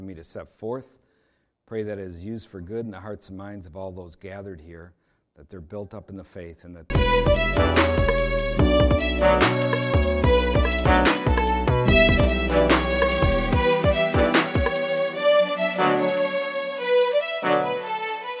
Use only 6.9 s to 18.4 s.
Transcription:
<<
  \new Staff \with { instrumentName = "Violin section" } { \time 4/4 \key b \minor \tempo 4 = 146 b'8. d''16 e''8 d''8 cis''2 | d''8. d''16 e''8 d''8 cis''2 | b'8. d''16 e''8 d''8 b'8 a'4 b'8 | e''8. d''16 e''8 d''8 cis''2 |
b'8. d''16 e''8 d''8 cis''2 | d''8. d''16 e''8 d''8 cis''2 | b'8. d''16 e''8 d''8 b'8 a'4 b'8 | }
  \new Staff \with { instrumentName = "Synth keys" } { \time 4/4 \key b \minor <g b e' g'>1 | <fis b d' fis'>1~ | <fis b d' fis'>1 | <g b e' g'>1~ |
<g b e' g'>1 | r1 | r1 | }
  \new Staff \with { instrumentName = "String section" } { \time 4/4 \key b \minor << { r1 | r1 | r1 | <e g'>1~ |
<e g'>1 | <fis d'>1 | r1 | } \\ { r1 | r1 | r1 | b1~ |
b1~ | b1 | r1 | } >> }
  \new Staff \with { instrumentName = "Brass ensemble" } { \clef bass \time 4/4 \key b \minor r4. <b,, g, e>8. r4. r16 | r4. <d, b, fis>8. r4. r16 | r4. <d, b, fis>8. r4. r16 | r4. <b,, g, e>8. r4. r16 |
r4. <b,, g, e>8. r4. r16 | r4. <d, b, fis>8. r4. r16 | r4. <d, b, fis>8. r4. r16 | }
  \new Staff \with { instrumentName = "808-style bass" } { \clef bass \time 4/4 \key b \minor e,,8. e,,8 g,,16 e,4 e,,4 d,,16 e,,16 | b,,8 b,,4. b,4~ b,16 d,8. | b,,8. b,,8. b,,8 r8 b,,4 b,8 | e,,8 e,,16 b,,2~ b,,8 e,,8. |
r1 | r1 | r1 | }
  \new DrumStaff \with { instrumentName = "Drums" } \drummode { \time 4/4 <hh bd>8. bd16 hh8 <hh bd>8 <hc hh sn>8 bd16 ss16 hh8 hh8 | <hh bd>8 bd16 bd16 hh8 hho8 <hc hh sn>8 hh16 ss16 hh16 bd16 hh8 | <hh bd>8. bd16 \tuplet 3/2 { <hh ss>16 hh16 hh16 <hh bd>16 r16 r16 } <hc hh sn>8 bd16 ss16 hh8 <hh bd>8 | <hh bd>8 bd16 bd16 hh8 hho8 <hc hh sn>8 hh16 ss16 hh16 bd16 hh8 |
<hh bd>8. bd16 hh8 <hh bd>8 <hc hh sn>8 bd16 ss16 hh8 hh8 | r4 r4 r4 r4 | r4 r4 r4 r4 | }
>>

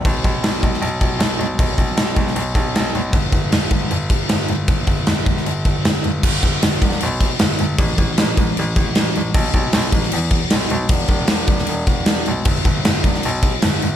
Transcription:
<<
  \new Staff \with { instrumentName = "Grand piano" } { \clef bass \time 4/4 \key g \lydian \tempo 4 = 154 b,,8 b,,8 b,,8 b,,8 b,,8 b,,8 b,,8 b,,8 | b,,8 b,,8 b,,8 b,,8 b,,8 b,,8 b,,8 b,,8 | g,,8 g,,8 g,,8 g,,8 g,,8 g,,8 g,,8 g,,8 | g,,8 g,,8 g,,8 g,,8 g,,8 g,,8 g,,8 g,,8 |
g,,8 g,,8 g,,8 e,,8 b,,4 g,,8 g,,8 | a,,8 a,,8 a,,8 a,,8 a,,8 a,,8 a,,8 a,,8 | b,,8 b,,8 b,,8 a,,8 e,4 b,,8 b,,8 | e,,8 e,,8 e,,8 e,,8 e,,8 r8 e,,8 b,,8 |
g,,8 g,,8 g,,8 e,,8 b,,4 g,,8 g,,8 | }
  \new DrumStaff \with { instrumentName = "Drums" } \drummode { \time 4/4 <cymc bd>8 <cymc bd>8 <cymc sn>8 <cymc bd>16 sn16 cymc8 <cymc bd>8 <cymc sn>8 cymc8 | <cymc bd>8 <cymc bd>8 <cymc sn>8 <cymc bd>16 sn16 cymc8 <cymc bd>8 <cymc sn>8 cymc8 | <cymc bd>8 <cymc bd>8 <cymc sn>8 <cymc bd>8 cymc8 <cymc bd>8 <cymc sn>8 cymc8 | <cymc bd>8 <cymc bd>8 <cymc sn>8 <cymc bd>16 sn16 cymc8 <cymc bd>8 <cymc sn>8 cymc8 |
<cymc bd>8 <cymc bd>8 <cymc sn>8 <cymc bd>16 sn16 cymc8 <cymc bd>8 <cymc sn>8 cymc8 | <cymc bd>8 <cymc bd>8 <cymc sn>8 <cymc bd>8 cymc8 <cymc bd>8 <cymc sn>8 cymc8 | <cymc bd>8 <cymc bd>8 <cymc sn>8 <cymc bd>16 sn16 cymc8 <cymc bd>8 <cymc sn>8 cymc8 | <cymc bd>8 <cymc bd>8 <cymc sn>8 <cymc bd>16 sn16 cymc8 <cymc bd>8 <cymc sn>8 cymc8 |
<cymc bd>8 <cymc bd>8 <cymc sn>8 <cymc bd>16 sn16 cymc8 <cymc bd>8 <cymc sn>8 cymc8 | }
>>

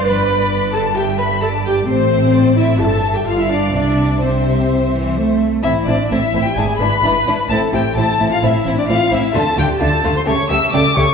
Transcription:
<<
  \new Staff \with { instrumentName = "Violin section" } { \time 4/4 \key c \major \tempo 4 = 130 d''2 e''4 d''4 | c''4 d''4 e''4 f''4 | e''4 e''2~ e''8 r8 | \key d \dorian e''8 d''8 e''8. g''16 gis''8 b''4. |
a''8 g''8 a''8. f''16 e''8. d''16 f''8 e''8 | a''8 g''8 a''8. c'''16 cis'''8 e'''8 d'''8 cis'''8 | }
  \new Staff \with { instrumentName = "Viola section" } { \time 4/4 \key c \major b'4. a'8 g'8 b'8 a'8 g'8 | c'4. e'8 a'8. g'16 f'16 e'16 d'8 | d'4 c'2~ c'8 r8 | \key d \dorian e'8 d'8 e'8. g'16 gis'8 b'4. |
a'8 g'8 a'8. f'16 e'8. d'16 f'8 e'8 | a'8 g'8 a'8. c''16 cis''8 e''8 d''8 cis''8 | }
  \new Staff \with { instrumentName = "Violin section" } { \time 4/4 \key c \major b''4. a''8 g''8 b''8 a''8 g''8 | c''4. e''8 a''8. g''16 f''16 e''16 d''8 | d''4 c''2~ c''8 r8 | \key d \dorian <c' e'>8 <c' e'>8 <c' e'>8 <c' e'>8 <d' e'>8 <d' e'>8 <d' e'>8 <d' e'>8 |
<c' e'>8 <c' e'>8 <c' e'>8 <c' e'>8 <c' e'>8 <c' e'>8 <c' e'>8 <c' e'>8 | <a f'>8 <a f'>8 <a f'>8 <a f'>8 <a g'>8 <a g'>8 <a g'>8 <a g'>8 | }
  \new Staff \with { instrumentName = "Cello section" } { \clef bass \time 4/4 \key c \major g,1 | a,2 g,4 g,4 | c4 c4. e8 a4 | \key d \dorian a,8 a,8 a,8 a,8 gis,8 gis,8 gis,8 gis,8 |
a,8 a,8 a,8 a,8 a,8 a,8 a,8 a,8 | d8 d8 d8 d8 cis8 cis8 cis8 cis8 | }
  \new Staff \with { instrumentName = "Double bass section" } { \clef bass \time 4/4 \key c \major g,,1 | a,,2 g,,4 g,,4 | c,2.~ c,8 r8 | \key d \dorian a,,8 a,,8 a,,8 a,,8 gis,,8 gis,,8 gis,,8 gis,,8 |
a,,8 a,,8 a,,8 a,,8 a,,8 a,,8 a,,8 a,,8 | d,8 d,8 d,8 d,8 cis,8 cis,8 cis,8 cis,8 | }
>>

